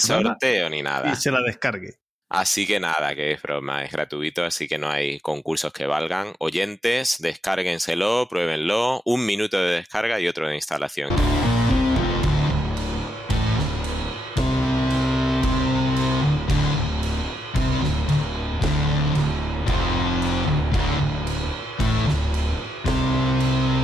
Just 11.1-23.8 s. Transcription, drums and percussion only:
11.17 kick, open hi-hat
11.71 kick
11.96 floor tom
12.23 kick, crash
12.77 crash
13.30 kick, crash
13.59 snare
13.84 crash
14.37 kick, snare, crash
14.90 crash
15.43 kick, crash
15.96 crash
16.50 kick, crash
17.03 crash
17.56 kick, crash
17.84 snare
18.09 crash
18.62 kick, snare, crash
19.15 crash
19.68 kick, crash
20.22 crash
20.74 kick, crash
21.27 crash
21.80 kick, crash
22.08 snare
22.34 crash
22.86 kick, snare, crash
23.40 crash

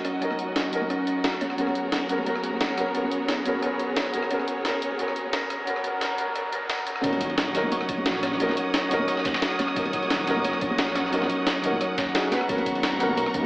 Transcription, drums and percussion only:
0.05 cross-stick, closed hi-hat
0.22 closed hi-hat
0.31 cross-stick, high conga
0.39 closed hi-hat
0.56 snare, closed hi-hat
0.73 closed hi-hat
0.81 high conga
0.90 cross-stick, closed hi-hat
1.07 closed hi-hat
1.24 snare, closed hi-hat
1.33 cross-stick
1.41 closed hi-hat, high conga
1.50 cross-stick
1.58 closed hi-hat
1.67 cross-stick, high conga
1.75 closed hi-hat
1.92 snare, closed hi-hat
2.09 closed hi-hat
2.18 high conga
2.26 closed hi-hat, high conga
2.35 cross-stick
2.44 closed hi-hat
2.53 high conga
2.61 snare, closed hi-hat
2.78 cross-stick, closed hi-hat
2.95 closed hi-hat
3.04 high conga
3.11 closed hi-hat
3.29 snare, closed hi-hat
3.46 closed hi-hat
3.54 high conga
3.62 cross-stick, closed hi-hat
3.79 closed hi-hat
3.96 snare, closed hi-hat
4.06 cross-stick
4.14 closed hi-hat, high conga
4.23 cross-stick
4.31 closed hi-hat
4.39 cross-stick, high conga
4.48 closed hi-hat
4.65 snare, closed hi-hat
4.82 closed hi-hat
4.91 high conga
4.99 closed hi-hat, high conga
5.08 cross-stick
5.16 closed hi-hat
5.26 high conga
5.33 snare, closed hi-hat
5.50 cross-stick, closed hi-hat
5.67 closed hi-hat
5.76 cross-stick, high conga
5.84 closed hi-hat
6.01 snare, closed hi-hat
6.18 closed hi-hat
6.26 high conga
6.35 cross-stick, closed hi-hat
6.53 closed hi-hat
6.70 snare, closed hi-hat
6.79 cross-stick
6.87 closed hi-hat, high conga
6.96 cross-stick
7.04 kick, closed hi-hat, ride
7.11 ride, high conga
7.21 kick, closed hi-hat, ride
7.30 ride
7.38 snare, closed hi-hat, ride
7.55 snare, closed hi-hat, ride
7.63 high conga
7.71 closed hi-hat, ride, high conga
7.81 cross-stick
7.89 kick, closed hi-hat, ride
7.98 high conga
8.06 snare, closed hi-hat, ride
8.15 snare
8.23 cross-stick, snare, closed hi-hat, ride
8.32 snare
8.40 closed hi-hat, ride
8.49 snare, high conga
8.57 closed hi-hat, ride
8.74 snare, closed hi-hat, ride
8.91 snare, closed hi-hat, ride
8.99 high conga
9.08 cross-stick, closed hi-hat, ride
9.17 snare
9.25 kick, snare, closed hi-hat, ride
9.34 snare, ride
9.42 snare, closed hi-hat, ride
9.59 snare, closed hi-hat, ride, high conga
9.68 cross-stick
9.76 kick, closed hi-hat, ride
9.85 ride, high conga
9.93 kick, closed hi-hat, ride
10.03 ride
10.10 snare, closed hi-hat, ride
10.27 snare, closed hi-hat, ride
10.36 high conga
10.44 closed hi-hat, ride, high conga
10.53 cross-stick
10.61 kick, closed hi-hat, ride
10.71 high conga
10.78 snare, closed hi-hat, ride
10.88 snare
10.95 cross-stick, snare, closed hi-hat, ride
11.05 snare
11.13 closed hi-hat, ride
11.22 snare, high conga
11.30 closed hi-hat, ride
11.47 snare, closed hi-hat, ride
11.64 closed hi-hat, ride
11.72 high conga
11.81 cross-stick, closed hi-hat, ride
11.98 kick, snare, closed hi-hat, ride
12.07 snare
12.15 snare, closed hi-hat, ride
12.31 snare, closed hi-hat, ride, high conga
12.41 cross-stick
12.49 kick, closed hi-hat, ride
12.58 ride, high conga
12.66 kick, closed hi-hat, ride
12.75 ride
12.83 snare, closed hi-hat, ride
13.00 snare, closed hi-hat, ride
13.09 high conga
13.17 closed hi-hat, ride, high conga
13.26 cross-stick
13.34 kick, closed hi-hat, ride

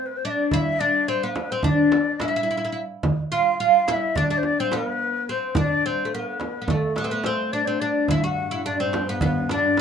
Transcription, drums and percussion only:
0.51 frame drum, darbuka dum
1.08 darbuka ka
1.36 darbuka tek, frame drum
1.63 frame drum, darbuka dum
1.92 darbuka tek, frame drum
2.20 darbuka tek, frame drum
2.35 darbuka ka
3.03 frame drum, darbuka dum
3.61 darbuka ka
3.88 darbuka tek, frame drum
4.16 frame drum, darbuka dum
4.43 frame drum
4.72 darbuka tek, frame drum
4.87 darbuka ka
5.55 frame drum, darbuka dum
6.40 darbuka tek, frame drum
6.68 frame drum, darbuka dum
6.96 darbuka tek, frame drum
7.24 darbuka tek, frame drum
7.52 darbuka ka
8.08 darbuka dum, frame drum
8.93 darbuka tek, frame drum
9.21 darbuka dum, frame drum
9.49 darbuka tek, frame drum
9.77 darbuka tek, frame drum

